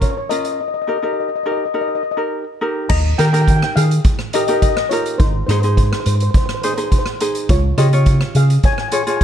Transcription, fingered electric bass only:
2.90 D#2
3.19 D#3
3.76 D#3
5.20 G#1
5.48 G#2
6.06 G#2
7.49 C#2
7.77 C#3
8.35 C#3

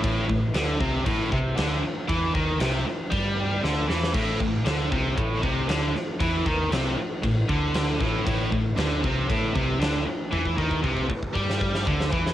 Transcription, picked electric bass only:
0.04 A1
0.29 A1
0.55 D2
0.81 C2
1.06 A1
1.32 C2
1.57 D2
2.09 E2
2.35 D#2
2.60 C2
3.11 G2
3.63 D2
3.89 E2
4.15 A1
4.40 A1
4.65 D2
4.92 C2
5.18 A1
5.43 C2
5.69 D2
5.95 muted picked electric bass stroke
6.21 E2
6.46 D#2
6.72 C2
6.98 muted picked electric bass stroke
7.23 A1
7.49 D2
8.01 A1
8.27 A1
8.52 A1
8.77 D2
9.04 C2
9.30 A1
9.55 C2
9.80 D2
10.06 muted picked electric bass stroke
10.33 E2
10.58 D#2
10.84 C2
11.36 G2
11.87 D2
12.12 E2

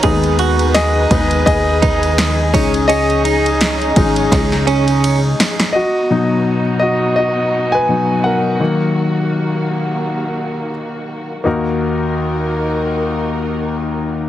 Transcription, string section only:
Already playing: D#3 D#4
0.04 G#4 B4
2.52 C#3 C#4 D#4
5.74 B2 B3 D#4 F#4
8.61 D#2 D#3 A#3
11.46 D#3 D#4 F#4 A#4

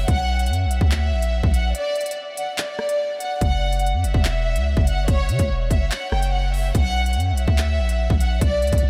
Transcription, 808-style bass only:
0.08 B1
0.50 F#2
0.65 B1
0.81 D2
1.12 A#1
1.43 A#1
3.41 F#1
3.93 F#2
4.04 F#1
4.14 E1
4.56 C#2
4.77 F#1
4.98 G1
5.08 F#1
5.29 C#3
5.39 C#2
5.50 E1
5.71 F#1
6.12 F#1
6.75 B1
7.16 F#2
7.32 B1
7.48 D2
7.79 A#1
8.10 A#1
8.41 B1
8.62 C#2
8.73 B1
8.83 B1

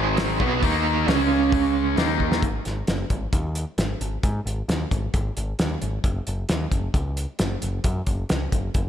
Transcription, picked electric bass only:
Already playing: G#1
0.40 B1
0.63 D#2
1.08 C#2
1.98 D#2
2.43 G#1
2.66 G#1
2.88 F#1
3.10 G#1
3.33 D#2
3.78 G#1
4.01 G#1
4.24 G#2
4.46 G#1
4.68 D#2
4.92 G#1
5.14 G#1
5.37 G#1
5.60 D#2
5.82 G#1
6.04 F#1
6.28 F#1
6.50 D#2
6.72 F#1
6.94 C#2
7.40 F#1
7.63 F#1
7.85 F#2
8.07 F#1
8.31 C#2
8.53 F#1
8.75 F#1

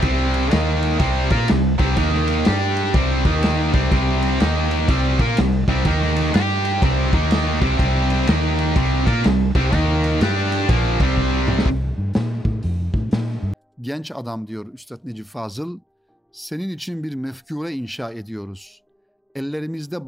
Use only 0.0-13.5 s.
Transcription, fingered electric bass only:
0.03 C2
0.52 D#2
1.00 C2
1.31 A#2
1.50 C2
1.80 C2
1.97 D#2
2.48 G2
2.95 C2
3.25 D#2
3.74 C2
3.92 C2
4.41 D#2
4.89 C2
5.19 A#2
5.38 C2
5.68 C2
5.85 D#2
6.35 G2
6.82 C2
7.13 D#2
7.62 C2
7.79 C2
8.28 D#2
8.76 C2
9.07 A#2
9.25 C2
9.55 C2
9.73 D#2
10.21 G2
10.69 A#1
11.01 C2
11.66 C2
11.98 G2
12.16 A#2
12.45 A2
12.64 F2
12.94 A2
13.12 A#2
13.42 G2

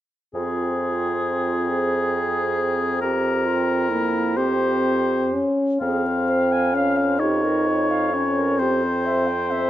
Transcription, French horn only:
0.35 C4
3.03 C4
3.91 A#3
4.37 C4
5.33 C#4
5.82 C4
6.74 C#4
7.19 D#4
8.13 C#4
8.59 C4
9.49 C4

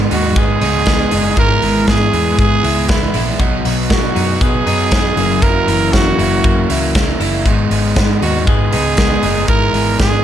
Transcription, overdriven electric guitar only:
Already playing: G#3 B3 D#4
0.11 D#3 G#3 B3 D#4
0.61 D#3 G#3 B3 D#4
0.87 D#3 G#3 B3 D#4
1.11 D#3 G#3 B3 D#4
1.37 G#2 E3 G#3 B3 E4
1.62 E3 G#3 B3 E4
2.13 E3 G#3 B3 E4
2.63 E3 G#3 B3 E4
2.89 E3 G#3 B3 E4
3.13 E3 G#3 B3 E4
3.39 B2 F#3 B3 D#4
3.65 B2 F#3 B3 D#4
4.15 B2 F#3 B3 D#4
4.66 B2 F#3 B3 D#4
4.91 B2 F#3 B3 D#4
5.17 C#3 E3 A#3 E4
5.42 F#2 C#3 E3 A#3 E4
5.67 C#3 E3 A#3 E4
6.18 C#3 E3 A#3 E4
6.69 C#3 E3 A#3 E4
6.95 C#3 E3 A#3 E4
7.20 C#3 E3 A#3 E4
7.46 G#2 D#3 G#3 B3 D#4
7.71 D#3 G#3 B3 D#4
8.22 D#3 G#3 B3 D#4
8.72 D#3 G#3 B3 D#4
8.98 D#3 G#3 B3 D#4
9.23 D#3 G#3 B3 D#4
9.48 G#2 E3 G#3 B3 E4
9.73 E3 G#3 B3 E4

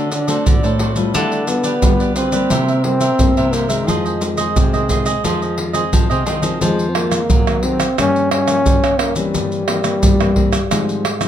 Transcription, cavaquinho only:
Already playing: A4 C5 D5
0.11 muted cavaquinho stroke
0.27 A4 C5 D5
0.63 A4 C5 D5
0.79 F#4 A4 C5 D5
0.96 A4 C5 D5
1.14 F4 G4 B4 D5
1.32 G4 B4 D5
1.48 muted cavaquinho stroke
1.64 G4 B4 D5
2.00 G4 B4 D5
2.16 F4 G4 B4 D5
2.33 G4 B4 D5
2.51 E4 A#4 C5 E5
2.69 A#4 C5 E5
2.85 muted cavaquinho stroke
3.01 A#4 C5 E5
3.37 A#4 C5 E5
3.53 E4 A#4 C5 E5
3.69 A#4 C5 E5
3.87 F4 G#4 C5 D#5
4.05 G#4 C5 D#5
4.21 muted cavaquinho stroke
4.37 G#4 C5 D#5
4.74 G#4 C5 D#5
4.89 F4 G#4 C5 D#5
5.06 G#4 C5 D#5
5.24 F4 G#4 C5 D#5
5.42 G#4 C5 D#5
5.57 muted cavaquinho stroke
5.73 G#4 C5 D#5
6.10 G#4 C5 D#5
6.25 F4 G#4 C5 D#5
6.42 G#4 C5 D#5

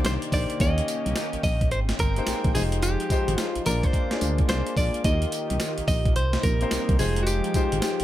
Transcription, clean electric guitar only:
0.06 C5
0.34 D5
0.61 D#5
1.44 D#5
1.72 C5
2.00 A#4
2.55 G#4
2.83 G4
3.40 F4
3.66 A#4
3.84 C5
4.49 C5
4.77 D5
5.05 D#5
5.88 D#5
6.16 C5
6.43 A#4
6.99 G#4
7.23 F#4
7.27 G4

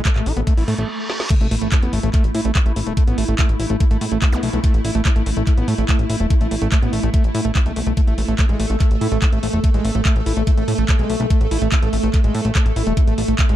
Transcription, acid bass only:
0.05 A3
0.16 A3
0.26 E4
0.37 B3
0.47 A3
0.57 E4
0.68 A3
0.78 A3
1.30 A3
1.41 A3
1.51 A3
1.62 A3
1.72 A3
1.82 B3
1.93 A3
2.03 A3
2.14 A3
2.35 E4
2.45 A3
2.55 A3
2.66 A3
2.76 A3
2.87 A3
2.97 A3
3.07 B3
3.18 A3
3.28 A3
3.39 A3
3.60 E4
3.70 A3
3.80 A3
3.91 A3
4.01 A3
4.12 A3
4.22 A3
4.33 B3
4.43 A3
4.53 A3
4.64 A3
4.85 E4
4.95 A3
5.05 A3
5.16 A3
5.26 A3
5.37 A3
5.47 A3
5.58 B3
5.68 A3
5.78 A3
5.89 A3
6.10 E4
6.20 A3
6.30 A3
6.41 A3
6.51 A3
6.62 A3
6.72 A3
6.82 B3
6.93 A3
7.03 A3
7.14 A3
7.35 E4
7.45 A3
7.55 A3
7.66 A3
7.76 A3
7.87 A3
7.97 A3
8.07 A3
8.18 A3
8.28 A3
8.39 A3
8.49 G#3
8.60 A3
8.70 A3
8.80 A3
9.01 E4
9.12 A3
9.22 A3
9.32 A3
9.43 A3
9.53 A3
9.64 A3
9.74 G#3
9.85 A3
9.95 A3
10.05 A3
10.26 E4
10.37 A3
10.47 A3
10.58 A3
10.68 A3
10.78 A3
10.89 A3
10.99 G#3
11.10 A3
11.20 A3
11.30 A3
11.51 E4
11.62 A3
11.72 A3
11.82 A3
11.93 A3
12.03 A3
12.14 A3
12.24 G#3
12.35 A3
12.45 A3
12.55 A3
12.76 E4
12.87 A3
12.97 A3
13.07 A3
13.18 A3
13.28 A3
13.39 A3
13.49 G#3

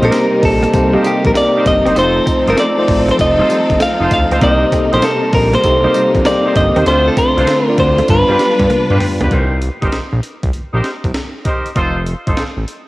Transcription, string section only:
Already playing: C3 G3 A#3 D#4
1.96 F3 C4 A4
4.41 C3 G3 A#3
6.87 D3 A3 C4 F4
8.08 G3 D4 B4

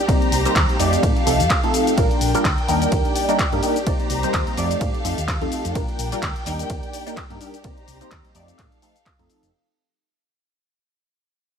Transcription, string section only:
Already playing: G4
0.09 C5 A#5
0.79 A4 F5
1.98 D4 A#4 G5
2.69 G4 D5
3.87 C5 A#5
4.57 A4 F5
5.76 D4 A#4 G5
6.46 G4 D5
7.65 C5 A#5
8.36 A4 F5

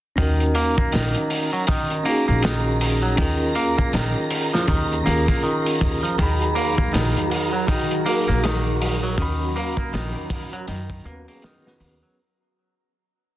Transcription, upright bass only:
0.19 D#2
0.94 A#1
2.28 A#1
3.18 D#2
3.94 A#1
4.68 D#2
5.07 D#2
5.81 D#2
6.19 D#2
6.94 A#1
8.29 A#1
9.18 D#2
9.93 A#1
10.68 F#2
11.05 D#2
11.80 D#2

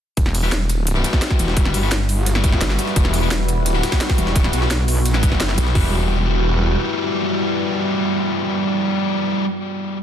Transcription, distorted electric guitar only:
0.43 G3 E4 F#4 B4
0.95 G3 E4 F#4 B4
1.83 G3 E4 F#4 B4
2.35 G3 E4 F#4 B4
3.22 G3 E4 F#4 B4
3.74 G3 E4 F#4 B4
4.61 G3 E4 F#4 B4
5.14 G3 E4 F#4 B4
5.75 G3 E4 F#4 B4

